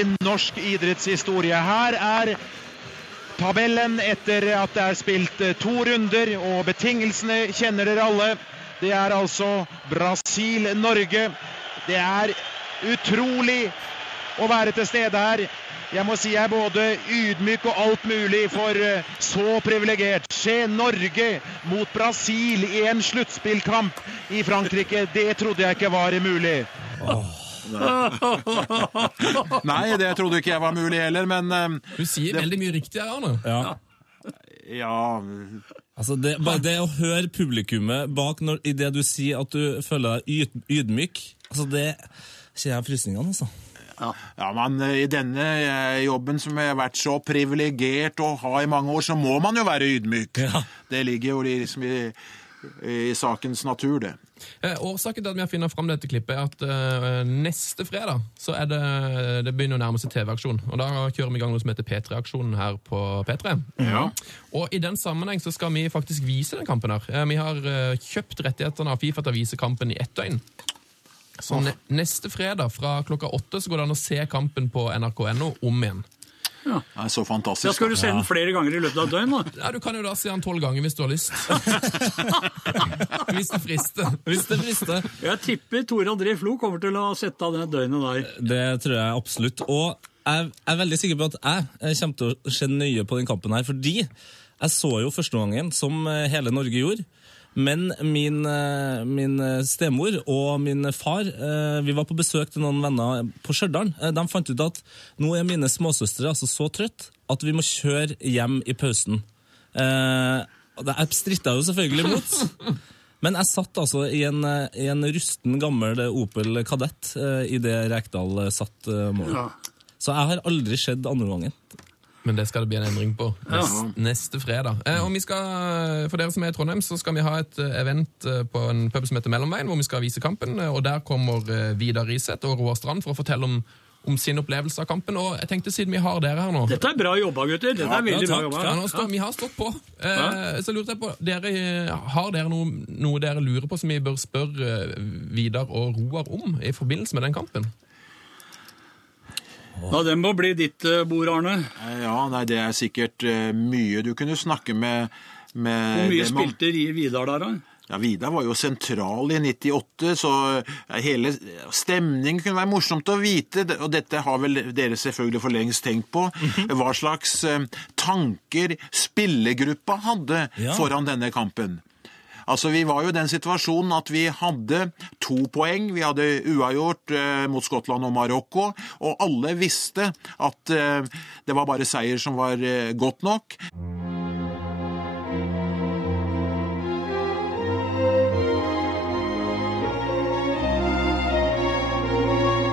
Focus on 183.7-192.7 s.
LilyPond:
<<
  \new Staff \with { instrumentName = "Violin section" } { \time 6/8 \key f \minor \tempo 4. = 80 r8 aes'4. aes'4 | bes'8 bes'4. bes'4 | aes''4. bes''4. | c'''4. c'''4. |
bes''4. a''4. | bes''4. bes''4. | }
  \new Staff \with { instrumentName = "Violin section" } { \time 6/8 \key f \minor r8 f'4. f'4 | e'8 e'4. e'4 | f'8 g'8 aes'8 bes'8 c''4 | bes'8 aes'4 f'8 aes'4 |
bes'8 c''8 des''8 ees''8 f''4 | ees''8 des''4 bes'8 des''4 | }
  \new Staff \with { instrumentName = "Viola section" } { \time 6/8 \key f \minor r8 c'4. c'4 | c'8 c'4. c'4 | <c' f'>4. <c' e'>4. | <c' f'>4. <c' f'>4. |
<des' f'>4. <ees' f'>4. | <des' f'>4. <des' f'>4. | }
  \new Staff \with { instrumentName = "Cello section" } { \clef bass \time 6/8 \key f \minor f,4. f,4. | f,4. f,4. | r4. g4. | ees'2. |
des'4. c'4. | c'2. | }
  \new Staff \with { instrumentName = "Double bass section" } { \clef bass \time 6/8 \key f \minor r2. | r2. | f,4. g,4. | f,4. aes,,4. |
bes,,4. c,4. | bes,,2. | }
>>